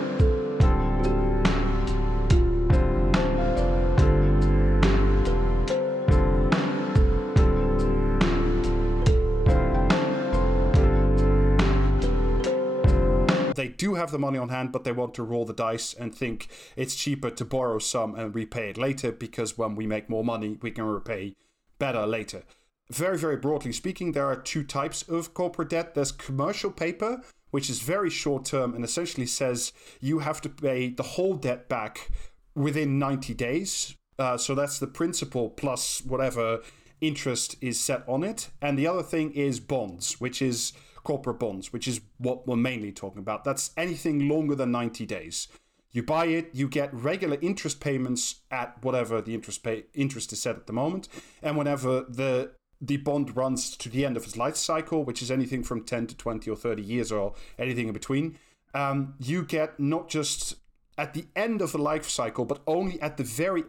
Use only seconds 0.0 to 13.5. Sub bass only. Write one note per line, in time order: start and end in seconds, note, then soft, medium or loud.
0.60 1.83 D1 medium
1.88 2.92 D1 medium
2.96 3.12 F1 medium
3.14 3.51 D1 medium
3.57 3.94 F1 medium
3.98 5.21 G1 loud
5.26 5.63 E1 loud
6.09 6.46 F1 medium
6.96 7.16 F1 loud
7.36 8.59 D1 loud
8.64 9.69 D1 loud
9.72 9.88 F1 loud
10.32 10.69 F1 medium
10.74 11.97 G1 loud
12.02 12.39 E1 loud
12.85 13.23 F1 medium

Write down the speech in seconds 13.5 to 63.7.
they do have the money on hand, but they want to roll the dice and think it's cheaper to borrow some and repay it later because when we make more money, we can repay better later. Very, very broadly speaking, there are two types of corporate debt. There's commercial paper, which is very short term and essentially says you have to pay the whole debt back within 90 days. Uh, so that's the principal plus whatever interest is set on it. And the other thing is bonds, which is corporate bonds, which is what we're mainly talking about. That's anything longer than 90 days. You buy it, you get regular interest payments at whatever the interest pay interest is set at the moment, and whenever the the bond runs to the end of its life cycle, which is anything from 10 to 20 or 30 years or anything in between, um, you get not just at the end of the life cycle, but only at the very